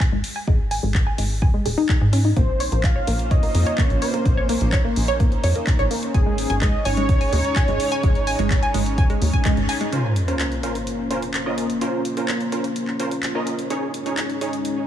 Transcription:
0.00 G#5, kick
0.12 G#1 G#3
0.24 open hi-hat
0.36 G#5
0.47 G#1 G#3, kick
0.71 G#5, open hi-hat
0.83 G#1 G#3
0.94 kick, clap
1.07 G#5
1.18 G#1 G#3, open hi-hat
1.42 G#5, kick
1.54 G#3
1.66 D#1 G#4, open hi-hat
1.78 D#4
1.89 G#4, kick, clap
2.01 G#2 G#4
2.13 C#4, open hi-hat
2.25 D#4
2.37 A#1 A#3 C#4 F4 C5, kick, closed hi-hat
2.60 C#5, open hi-hat
2.72 A#1 A#3, closed hi-hat
2.84 F5, kick, clap, closed hi-hat
2.96 C#5
3.07 A#1 A#3, open hi-hat
3.19 closed hi-hat
3.31 C#5 D#5, kick, closed hi-hat
3.43 A#3, open hi-hat
3.55 F2, open hi-hat
3.67 C#5, closed hi-hat
3.78 A#3 C#5, kick, clap, closed hi-hat
3.90 A#1, closed hi-hat
4.02 C5 C#5, open hi-hat
4.14 A#3, closed hi-hat
4.25 A#1 D#4, kick, closed hi-hat
4.37 C#5
4.49 A#3, open hi-hat
4.61 A#1, closed hi-hat
4.72 C#5, kick, clap, closed hi-hat
4.85 A#3
4.96 A#1, open hi-hat
5.08 C#5, closed hi-hat
5.20 A#3, kick, closed hi-hat
5.32 closed hi-hat
5.44 F2 C#5, open hi-hat
5.55 A#3, closed hi-hat
5.67 kick, clap, closed hi-hat
5.79 A#1 C#5, closed hi-hat
5.91 A#3, open hi-hat
6.03 closed hi-hat
6.14 G#1 G#3 C#4 D#4 G#4 C#5 G#5, kick, closed hi-hat
6.26 G#3
6.38 open hi-hat
6.50 G#1 G#5, closed hi-hat
6.61 G#3 D#5, kick, clap, closed hi-hat
6.85 G#1 C#5 G#5, open hi-hat
6.97 G#3, closed hi-hat
7.09 kick, closed hi-hat
7.21 G#5, open hi-hat
7.33 D#2 G#3, open hi-hat
7.44 closed hi-hat
7.56 G#5, kick, clap, closed hi-hat
7.68 G#1 G#3, closed hi-hat
7.80 open hi-hat
7.92 G#5, closed hi-hat
8.03 G#1 G#3, kick, closed hi-hat
8.15 closed hi-hat
8.27 G#5, open hi-hat
8.39 G#1 G#3, closed hi-hat
8.50 kick, clap, closed hi-hat
8.63 G#5, closed hi-hat
8.74 G#1 G#3, open hi-hat
8.86 closed hi-hat
8.98 G#5, kick, closed hi-hat
9.10 G#3, closed hi-hat
9.22 D#2, open hi-hat
9.33 G#5, kick, closed hi-hat
9.45 G#3, kick, clap, closed hi-hat
9.57 G#1, closed hi-hat
9.69 G#5, open hi-hat
9.81 G#3, closed hi-hat
9.92 A#3 C#4 F4 A#4 C5, closed hi-hat, sub drop
10.16 closed hi-hat
10.28 C#4 F4 A#4 C5, closed hi-hat
10.39 clap, closed hi-hat
10.52 closed hi-hat
10.63 C#4 F4 A#4 C5, closed hi-hat
10.75 closed hi-hat
10.87 closed hi-hat
11.11 C#4 F4 A#4 C5, closed hi-hat
11.22 closed hi-hat
11.34 clap, closed hi-hat
11.46 C#4 F4 A#4 D#5
11.58 closed hi-hat
11.70 closed hi-hat
11.81 C#4 F4 A#4 C5, closed hi-hat
12.05 closed hi-hat
12.17 C#4 F4 A#4 C5, closed hi-hat
12.28 clap, closed hi-hat
12.41 closed hi-hat
12.52 C#4 F4 A#4 C5, closed hi-hat
12.64 closed hi-hat
12.76 closed hi-hat
12.88 clap
13.00 C#4 F4 A#4 C5, closed hi-hat
13.11 closed hi-hat
13.23 clap, closed hi-hat
13.35 C#4 F4 A#4 D#5
13.47 closed hi-hat
13.59 closed hi-hat
13.70 G#3 C#4 D#4 G#4 C#5, closed hi-hat
13.94 closed hi-hat
14.06 C#4 D#4 G#4 C#5, closed hi-hat
14.17 clap, closed hi-hat
14.30 closed hi-hat
14.41 C#4 D#4 G#4 C#5, closed hi-hat
14.53 closed hi-hat
14.65 closed hi-hat

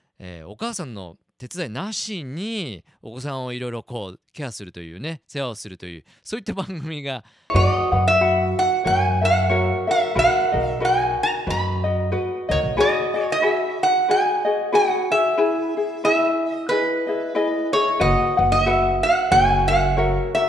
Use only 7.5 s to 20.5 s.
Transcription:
7.54 F#2 F#4 B4 D5 D#5 F#5
7.73 D#5
7.92 F#2 F#4 B4 F#5
8.08 E5
8.21 F#4 B4 F#5
8.59 F#5
8.84 F#2 F#4 A#4 C#5 E5 G#5
9.21 F#4 A#4 E5 F#5
9.49 F#4 A#4 C#5 E5
9.87 F#4 A#4 E5
10.15 B1 F#4 A#4 B4 D#5 F#5
10.52 B1 F#4 A#4 D#5
10.69 E5
10.80 F#4 A#4 B4 D#5
10.85 G#5
11.23 A#5
11.46 F#2 F#4 B4 D#5 B5
11.84 F#4 D#5
12.12 F#4 B4 D#5
12.49 C#2 F#4 A#4 C#5 D#5
12.63 B1
12.77 F#4 G#4 B4 D#5
13.14 F#4 G#4 D#5
13.32 D#5
13.42 F#4 G#4 B4 E5
13.83 F#5
14.08 F#4 G#4 B4 D#5 G#5
14.45 F#4 G#4 D#5
14.72 F#4 G#4 B4 D#5 F#5
15.11 F#4 G#4 E5
15.38 E4 G#4 B4
15.77 E4 G#4
16.04 E4 G#4 B4 E5
16.53 D#5
16.69 E4 G#4 B4 D#5
17.07 E4 G#4 D#5
17.35 E4 G#4 B4 D#5
17.72 E4 G#4 C#5 D#5
18.00 F#1 F#4 B4 D#5 F#5
18.37 F#1 F#4 B4 F#5
18.52 D#5
18.63 F#4 B4 E5
18.67 F#5
19.03 F#5
19.31 F#1 F#4 A#4 C#5 E5 G#5
19.68 F#4 A#4 E5 F#5
19.97 F#4 A#4 C#5 E5
20.35 F#4 A#4 E5

